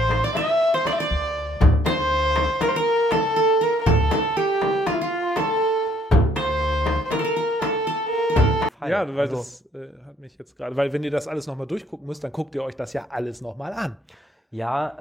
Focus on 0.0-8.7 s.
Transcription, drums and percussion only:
0.09 darbuka tek, frame drum
0.35 darbuka tek, frame drum
0.61 darbuka ka
0.85 darbuka tek, frame drum
1.61 frame drum, darbuka dum
1.86 darbuka tek, frame drum
2.12 darbuka ka
2.36 darbuka tek, frame drum
2.61 darbuka tek, frame drum
3.11 darbuka tek, frame drum
3.61 darbuka ka
3.86 darbuka dum, frame drum
4.11 darbuka tek, frame drum
4.37 darbuka ka
4.62 darbuka tek, frame drum
4.86 darbuka tek, frame drum
5.36 darbuka tek, frame drum
5.87 darbuka ka
6.11 darbuka dum, frame drum
6.36 darbuka tek
6.61 darbuka ka
6.86 darbuka tek, frame drum
7.11 darbuka tek, frame drum
7.61 darbuka tek, frame drum
8.13 darbuka ka
8.36 frame drum, darbuka dum
8.61 darbuka tek, frame drum

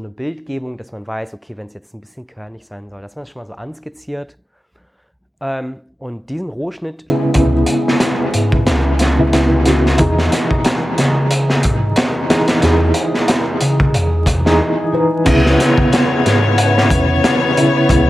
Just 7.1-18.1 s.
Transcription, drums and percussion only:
7.34 kick, closed hi-hat
7.66 closed hi-hat
7.88 snare
8.00 snare, closed hi-hat
8.34 closed hi-hat
8.52 kick
8.67 snare, closed hi-hat
8.99 snare, closed hi-hat
9.33 snare, closed hi-hat
9.65 snare, closed hi-hat
9.86 snare
9.98 kick, closed hi-hat
10.18 snare
10.32 snare, closed hi-hat
10.51 kick
10.64 snare, closed hi-hat
10.98 snare, closed hi-hat
11.31 closed hi-hat
11.50 snare
11.63 kick, closed hi-hat
11.96 snare, closed hi-hat
12.30 snare, closed hi-hat
12.48 snare, closed hi-hat
12.62 snare, closed hi-hat
12.94 closed hi-hat
13.14 snare
13.28 snare, closed hi-hat
13.60 closed hi-hat
13.80 kick
13.94 closed hi-hat
14.26 kick, closed hi-hat
14.46 snare
15.26 kick, closed hi-hat, crash
15.46 snare
15.60 snare, closed hi-hat
15.78 kick
15.93 snare, closed hi-hat
16.26 snare, closed hi-hat
16.58 closed hi-hat
16.78 snare
16.90 kick, closed hi-hat
17.24 snare, closed hi-hat
17.57 closed hi-hat
17.89 kick, closed hi-hat

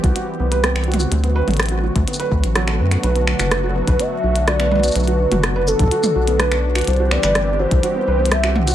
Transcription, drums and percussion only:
0.04 kick, closed hi-hat
0.16 closed hi-hat
0.52 closed hi-hat
0.64 cross-stick, closed hi-hat
0.76 finger snap, closed hi-hat
0.84 closed hi-hat
0.92 closed hi-hat
0.94 closed hi-hat, mid tom
1.00 shaker
1.12 closed hi-hat
1.24 closed hi-hat
1.48 closed hi-hat, mid tom
1.51 closed hi-hat
1.54 closed hi-hat
1.57 cross-stick, closed hi-hat
1.60 closed hi-hat
1.63 closed hi-hat
1.66 closed hi-hat
1.69 closed hi-hat
1.96 kick, closed hi-hat
2.08 closed hi-hat
2.14 shaker
2.20 closed hi-hat
2.32 kick
2.44 closed hi-hat
2.56 cross-stick, closed hi-hat
2.68 finger snap, closed hi-hat
2.91 finger snap, closed hi-hat
3.04 closed hi-hat
3.16 closed hi-hat
3.27 finger snap
3.39 finger snap, closed hi-hat, shaker
3.51 cross-stick, closed hi-hat
3.88 kick, closed hi-hat
4.00 closed hi-hat
4.36 closed hi-hat
4.48 cross-stick, closed hi-hat
4.60 finger snap, closed hi-hat
4.72 mid tom
4.76 mid tom
4.80 mid tom
4.84 closed hi-hat, shaker
4.88 shaker
4.92 closed hi-hat, shaker
4.96 shaker
5.00 shaker
5.04 shaker
5.08 closed hi-hat
5.32 closed hi-hat, mid tom
5.44 cross-stick, closed hi-hat
5.68 shaker
5.79 kick, closed hi-hat
5.84 kick
5.88 kick, closed hi-hat
6.03 mid tom, shaker
6.28 closed hi-hat
6.40 cross-stick, closed hi-hat
6.52 finger snap, closed hi-hat
6.75 finger snap, closed hi-hat
6.79 closed hi-hat
6.81 closed hi-hat
6.84 closed hi-hat
6.87 closed hi-hat
6.93 closed hi-hat
6.96 closed hi-hat
7.11 finger snap
7.23 finger snap, closed hi-hat, shaker
7.35 cross-stick, closed hi-hat
7.71 kick, closed hi-hat
7.83 closed hi-hat
8.26 closed hi-hat
8.32 cross-stick, closed hi-hat
8.44 finger snap, closed hi-hat
8.56 mid tom
8.68 closed hi-hat, shaker
8.70 shaker

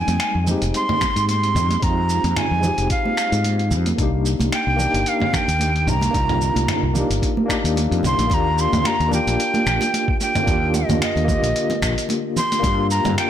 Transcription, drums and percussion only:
0.08 closed hi-hat, high conga, cabasa
0.20 finger snap, closed hi-hat, cabasa
0.47 high conga, low conga, cabasa
0.62 closed hi-hat, cabasa
0.74 closed hi-hat, cabasa
0.89 mid tom, high conga
1.01 finger snap, kick, low conga, cabasa
1.16 closed hi-hat, cabasa
1.28 closed hi-hat, high conga, cabasa
1.44 closed hi-hat
1.56 mid tom, cabasa
1.71 closed hi-hat, high conga, cabasa
1.82 kick, closed hi-hat, cabasa
2.09 cabasa
2.24 closed hi-hat, high conga, cabasa
2.37 finger snap, closed hi-hat, mid tom, cabasa
2.63 low conga, cabasa
2.78 closed hi-hat, cabasa
2.90 kick, closed hi-hat, cabasa
3.06 high conga
3.17 finger snap, cabasa
3.32 closed hi-hat, cabasa
3.44 closed hi-hat, high conga, cabasa
3.59 closed hi-hat
3.71 low conga, cabasa
3.86 closed hi-hat, high conga, cabasa
3.98 kick, closed hi-hat, cabasa
4.26 cabasa
4.40 closed hi-hat, high conga, cabasa
4.52 finger snap, closed hi-hat, cabasa
4.79 low conga, cabasa
4.94 closed hi-hat, cabasa
5.06 closed hi-hat, cabasa
5.20 mid tom, high conga
5.33 finger snap, kick, low conga, cabasa
5.49 closed hi-hat, cabasa
5.59 closed hi-hat, high conga, cabasa
5.76 closed hi-hat
5.88 mid tom, cabasa
6.01 closed hi-hat, high conga, cabasa
6.14 kick, closed hi-hat, cabasa
6.29 closed hi-hat, mid tom
6.41 cabasa
6.56 closed hi-hat, high conga, cabasa
6.68 finger snap, closed hi-hat, mid tom, cabasa
6.95 high conga, low conga, cabasa
7.11 closed hi-hat, cabasa
7.22 kick, closed hi-hat, cabasa
7.37 high conga
7.49 finger snap, kick, cabasa
7.65 closed hi-hat, cabasa
7.76 closed hi-hat, high conga, cabasa
7.92 closed hi-hat
8.03 mid tom, low conga, cabasa
8.18 closed hi-hat, high conga, cabasa
8.30 kick, closed hi-hat, muted conga, cabasa
8.58 cabasa
8.73 closed hi-hat, mid tom, high conga, cabasa
8.85 finger snap, closed hi-hat, muted conga, cabasa
9.01 closed hi-hat
9.12 low conga, cabasa
9.27 closed hi-hat, muted conga, cabasa
9.40 closed hi-hat, cabasa
9.54 closed hi-hat, high conga
9.66 finger snap, low conga, cabasa
9.81 closed hi-hat, muted conga, cabasa
9.94 closed hi-hat, high conga, cabasa
10.08 kick
10.21 muted conga, cabasa
10.35 closed hi-hat, mid tom, high conga, cabasa
10.47 kick, closed hi-hat, cabasa
10.74 muted conga, cabasa
10.89 closed hi-hat, mid tom, high conga, cabasa
11.02 finger snap, closed hi-hat, cabasa
11.16 closed hi-hat, muted conga
11.28 kick, high conga, low conga, cabasa
11.44 closed hi-hat, cabasa
11.56 closed hi-hat, cabasa
11.70 closed hi-hat, muted conga, high conga
11.82 finger snap, kick, cabasa
11.98 closed hi-hat, cabasa
12.09 closed hi-hat, muted conga, high conga, cabasa
12.37 low conga, cabasa
12.52 closed hi-hat, high conga, cabasa
12.63 kick, closed hi-hat, muted conga, cabasa
12.91 cabasa
13.05 closed hi-hat, mid tom, muted conga, high conga, cabasa
13.18 finger snap, closed hi-hat, cabasa

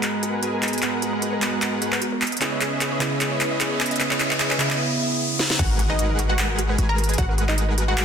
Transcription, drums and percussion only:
0.03 clap, closed hi-hat
0.23 closed hi-hat
0.43 closed hi-hat
0.62 clap, closed hi-hat
0.68 closed hi-hat
0.73 closed hi-hat
0.78 closed hi-hat
0.82 clap, closed hi-hat
1.02 closed hi-hat
1.22 closed hi-hat
1.42 clap, closed hi-hat
1.62 clap, closed hi-hat
1.82 closed hi-hat
1.92 clap
2.02 closed hi-hat
2.22 clap, closed hi-hat
2.27 closed hi-hat
2.32 closed hi-hat
2.37 closed hi-hat
2.41 clap, closed hi-hat
2.61 clap, closed hi-hat
2.81 clap, closed hi-hat
3.01 clap, closed hi-hat
3.21 clap, closed hi-hat
3.41 clap, closed hi-hat
3.61 clap, closed hi-hat
3.80 clap, closed hi-hat
3.86 closed hi-hat
3.91 closed hi-hat
3.96 closed hi-hat
4.00 clap, closed hi-hat
4.11 clap
4.20 clap, closed hi-hat
4.31 clap
4.40 clap, closed hi-hat
4.51 clap
4.60 clap, closed hi-hat
4.70 clap
5.39 snare
5.50 snare
5.59 kick, closed hi-hat, crash
5.79 closed hi-hat
5.99 closed hi-hat
6.19 closed hi-hat
6.39 clap, closed hi-hat
6.59 closed hi-hat
6.78 closed hi-hat
6.98 closed hi-hat
7.04 closed hi-hat
7.09 closed hi-hat
7.14 closed hi-hat
7.18 kick, closed hi-hat
7.38 closed hi-hat
7.49 clap
7.58 closed hi-hat
7.78 closed hi-hat
7.98 clap, closed hi-hat

